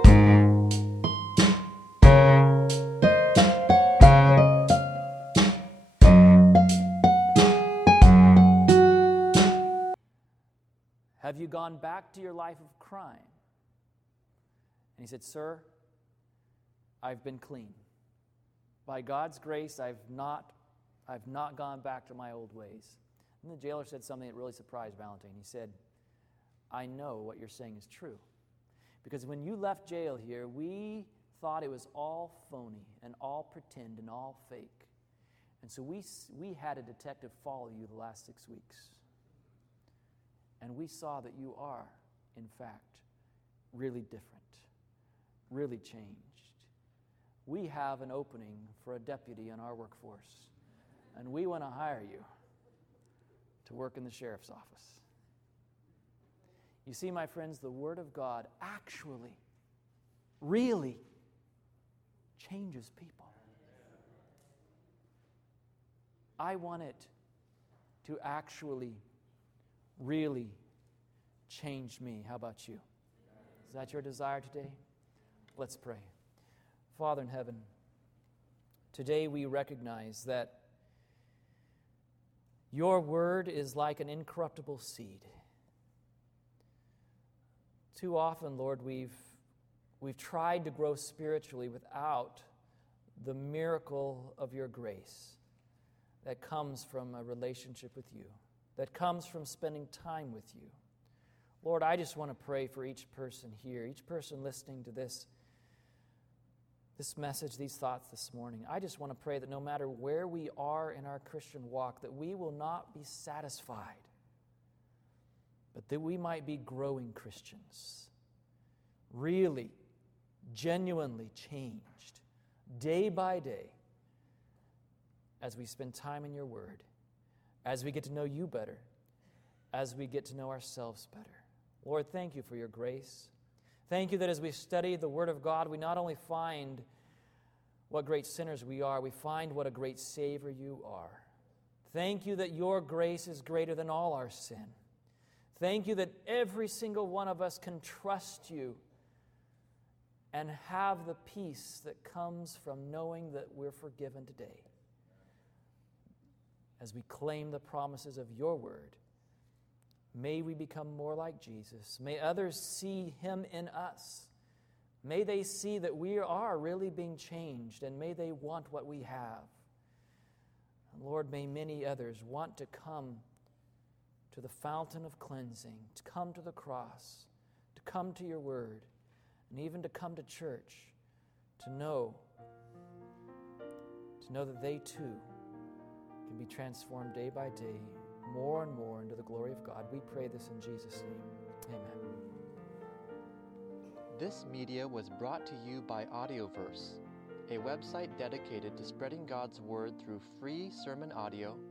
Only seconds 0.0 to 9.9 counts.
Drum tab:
HH |x-x-x-|x-x-x-|x-x-x-|x-x-x-|
SD |----o-|----o-|----o-|----o-|
BD |o-----|o-----|o-----|o-----|

HH |x-x-x-|
SD |----o-|
BD |o-----|